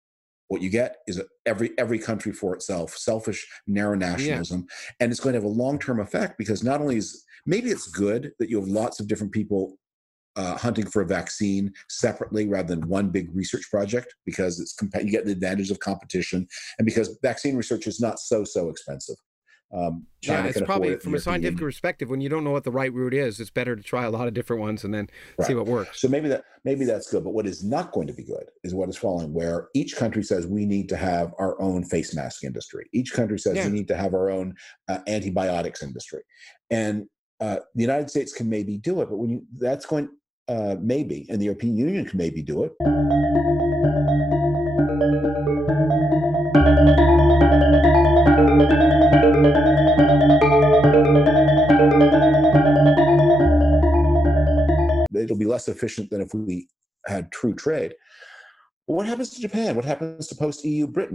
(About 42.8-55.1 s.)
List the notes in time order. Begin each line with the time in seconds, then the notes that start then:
Already playing: D3
42.85 D3 D4 D5
42.98 D#5
43.11 F5
43.23 D#5
43.35 D#4 F4 F5
43.48 D#5
43.60 F5
43.72 D#5
43.83 D3 D4 D5
43.96 D#5
44.08 F5
44.20 D#5
44.31 D#4 F4 F5
44.44 D#5
44.55 F5
44.66 D#5
44.78 D3 D4 D5
44.89 A#4
45.01 D5
45.13 A#4
45.23 D4 D#4 D5
45.35 A#4
45.47 A4
45.57 D5
45.68 D3 D#3 D#4 D#5
45.80 D5
45.90 F5
46.01 D#5
46.12 D#4 F4 F5
46.24 D#5
46.34 F5
46.45 D#5
46.55 D3 D4 D5
46.60 D2
46.66 D#5
46.77 D5
46.87 D#5
46.98 D#4 F4 F5
47.08 A5
47.19 D#5
47.30 F5
47.41 D3 D4 D5
47.52 D#5
47.61 D5
47.73 D#5
47.83 D#4 F4 F5
47.95 A5
48.05 D#5
48.16 F5
48.26 D3 D4 D5
48.38 A#4
48.48 A4
48.60 D5
48.69 D#4 D#5
48.81 F5
48.91 D#5
49.02 F5
49.12 D3 D4 D5
49.23 A#4
49.34 A4
49.44 D5
49.55 D#4 D#5
49.66 F5
49.77 D#5
49.87 F5
49.98 D3 D4 D5
50.09 F5
50.21 D#5
50.30 F5
50.41 A4 A5
50.51 F5
50.62 D#5
50.73 F5
50.83 D3 D4 D5
50.93 A#4
51.05 A4
51.15 D5
51.26 D#4 D#5
51.36 F5
51.48 D#5
51.57 F5
51.68 D3 D4 D5
51.79 A#4
51.91 A4
52.01 D5
52.12 D#4 D#5
52.22 F5
52.34 D#5
52.44 F5
52.53 D3 D4 D5
52.65 D#5
52.76 D5
52.86 D#5
52.97 D#4 F4 F5
53.08 A5
53.19 D#5
53.30 F5
53.40 D3 D4 D5
53.44 D2
53.51 D#5
53.61 D5
53.73 D#5
53.82 D#4 F4 F5
53.94 A5
54.04 D#5
54.15 F5
54.25 D3 D4 D5
54.36 D#5
54.47 D5
54.58 D#5
54.68 D#4 F4 F5
54.78 A5
54.89 D#5
55.00 F5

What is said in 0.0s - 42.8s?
what you get is every every country for itself, selfish, narrow nationalism, yeah. and it's going to have a long term effect because not only is maybe it's good that you have lots of different people uh, hunting for a vaccine separately rather than one big research project because it's comp- you get the advantage of competition and because vaccine research is not so so expensive. Um, yeah, it's probably it from a scientific perspective when you don't know what the right route is, it's better to try a lot of different ones and then right. see what works. So maybe that maybe that's good, but what is not going to be good is what is following, where each country says we need to have our own face mask industry. Each country says yeah. we need to have our own uh, antibiotics industry, and uh, the United States can maybe do it, but when you that's going uh, maybe, and the European Union can maybe do it.